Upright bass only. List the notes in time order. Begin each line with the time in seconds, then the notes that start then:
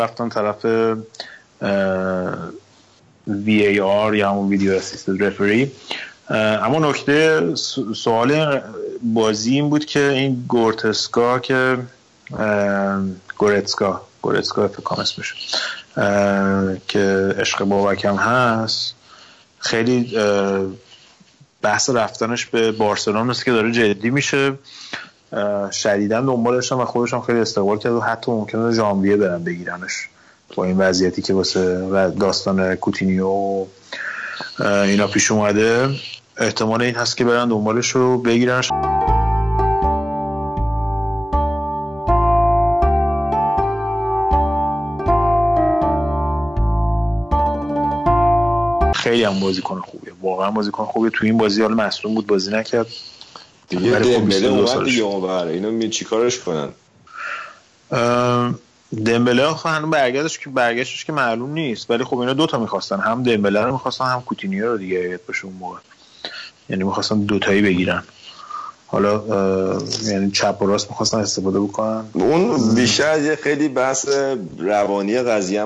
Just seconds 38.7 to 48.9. Already playing: D2
39.07 A1
39.82 D2
40.57 A1
41.33 D2
42.07 A1
42.82 D2
43.57 A1
44.31 D2
45.06 A1
45.82 D2
46.57 A1
47.31 D2
48.06 A1
48.81 D2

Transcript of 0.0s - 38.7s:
رفتن طرف VAR یا همون ویدیو اسیستد رفری اما نکته سوال بازی این بود که این گورتسکا که گورتسکا گورتسکا فکر اسمش. که عشق بابک هم هست. خیلی بحث رفتنش به بارسلون مثل که داره جدی میشه. شدیدا دنبالش و خودش هم خیلی استقبال کرد و حتی ممکنه ژانویه برن بگیرنش. با این وضعیتی که واسه و داستان کوتینیو و اینا پیش اومده احتمال این هست که برن دنبالش رو بگیرنش.